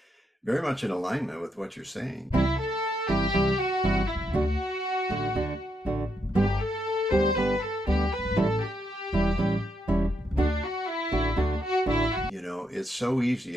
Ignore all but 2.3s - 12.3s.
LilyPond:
<<
  \new Staff \with { instrumentName = "Violin section" } { \time 4/4 \key d \mixolydian \tempo 4 = 120 e'8 a'4 g'4 fis'4 e'8 | fis'2.~ fis'8 r8 | g'8 a'4 c''8 b'8 a'8 g'8 b'8 | a'8 g'2. r8 |
d'8 fis'8 e'4 d'8 fis'8 e'8 fis'8 | }
  \new Staff \with { instrumentName = "Nylon-string guitar" } { \time 4/4 \key d \mixolydian <c e g c' e'>8 r4 <c e g c' e'>8 <c e g c' e'>8 r8 <c e g c' e'>8 r8 | <d a d' fis'>8 r4 <d a d' fis'>8 <d a d' fis'>8 r8 <d a d' fis'>8 r8 | <d g b g'>8 r4 <d g b g'>8 <d g b g'>8 r8 <d g b g'>8 r8 | <e g cis' e'>8 r4 <e g cis' e'>8 <e g cis' e'>8 r8 <e g cis' e'>8 r8 |
<d a d' fis'>8 r4 <d a d' fis'>8 <d a d' fis'>8 r8 <d a d' fis'>8 r8 | }
  \new Staff \with { instrumentName = "Upright bass" } { \clef bass \time 4/4 \key d \mixolydian c,16. r4 r32 g,,16. r32 c,16. r8 r32 g,,16. r16 b,,32 c,32 cis,32 | d,16. r4 r32 a,,16. r32 d,16. r8 r32 a,,16. r16 e,,32 f,,32 fis,,32 | g,,16. r4 r32 d,16. r32 g,,16. r8 r32 d,16. r16 fis,,32 g,,32 aes,,32 | a,,16. r4 r32 e,,16. r32 a,,16. r8 r32 e,,16. r16 b,,32 c,32 cis,32 |
d,16. r4 r32 a,,16. r32 d,16. r8 r32 a,,16. r16 e,,32 f,,32 r32 | }
>>